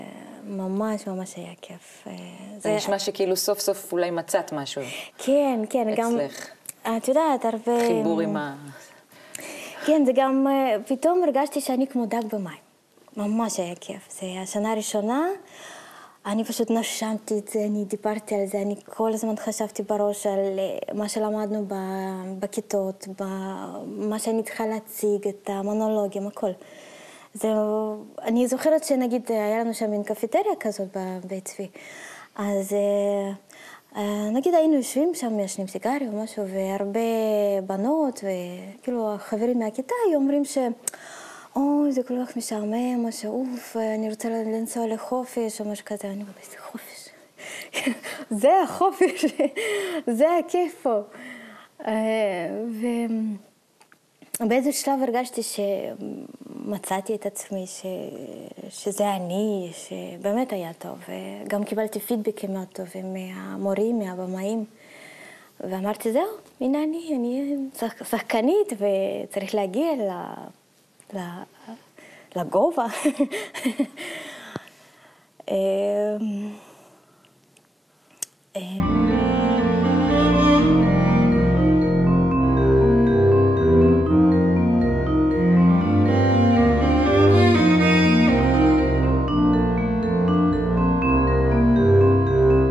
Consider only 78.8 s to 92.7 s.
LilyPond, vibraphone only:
\new Staff \with { instrumentName = "Vibraphone" } { \time 7/8 \key f \mixolydian \tempo 4 = 121 d'8 a'8 a8 a'8 d'8 a'8 c'8 | ees'8 bes'8 bes8 bes'8 ees'8 bes'8 c'8 | c'8 g'8 bes8 g'8 c'8 g'8 c'8 | ees'8 bes'8 bes8 bes'8 ees'8 bes'8 c'8 |
d'8 bes'8 bes8 bes'8 d'8 g'8 bes8 | ees'8 bes'8 bes8 bes'8 ees'8 bes'8 c'8 | d'8 a'8 a8 a'8 d'8 a'8 c'8 | c'8 bes'8 bes8 g'8 c'8 g'8 c'8 | }